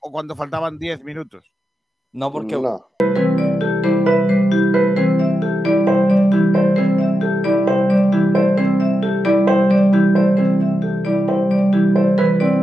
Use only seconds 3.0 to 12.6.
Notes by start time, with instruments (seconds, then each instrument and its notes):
Already playing: harp C3 E3 G3 A3 B3, grand piano B4, marimba C5
3.16 harp E3, grand piano C4, marimba B4
3.38 harp B3, marimba D5
3.61 marimba G4, grand piano A4
3.84 harp G3, grand piano E4, marimba C5
4.06 harp C3, grand piano B4, marimba E5
4.29 harp G3, marimba C5
4.51 grand piano E4, marimba G4
4.74 harp A3, grand piano B4, marimba C5
4.96 harp E3, grand piano C4, marimba C5
5.19 harp C4, marimba E5
5.42 marimba G4, grand piano A4
5.64 harp G3, grand piano E4, marimba D5
5.87 harp C3, grand piano C5, marimba G5
6.10 harp G3, marimba D5
6.32 harp E3, grand piano E4, marimba G4
6.54 harp A3, grand piano C5, marimba D5
6.76 harp E3, grand piano C4, marimba C5
6.98 harp C4, marimba E5
7.21 marimba G4, grand piano A4
7.44 harp G3, grand piano E4, marimba D5
7.67 harp C3, grand piano C5, marimba G5
7.90 harp G3, marimba D5
8.12 harp E3, grand piano E4, marimba G4
8.35 harp A3, grand piano C5, marimba D5
8.57 harp E3, grand piano C4, marimba C5
8.80 harp C4, marimba E5
9.02 marimba G4, grand piano A4
9.25 harp G3, grand piano E4, marimba D5
9.47 harp C3, grand piano C5, marimba G5
9.70 harp G3, marimba D5
9.92 harp E3, grand piano E4, marimba G4
10.15 harp A3, grand piano C5, marimba D5
10.37 harp E3, grand piano C4, marimba C5
10.60 harp C4, marimba E5
10.82 marimba G4, grand piano A4
11.05 harp G3, grand piano E4, marimba D5
11.28 harp C3, grand piano C5, marimba G5
11.51 harp G3, marimba D5
11.73 harp E3, grand piano E4, marimba G4
11.96 harp A3, grand piano C5, marimba D5
12.18 harp E3, marimba B4, grand piano B4
12.40 harp B3, grand piano C4, marimba D5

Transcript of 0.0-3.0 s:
o cuando faltaban 10 minutos. No porque, No.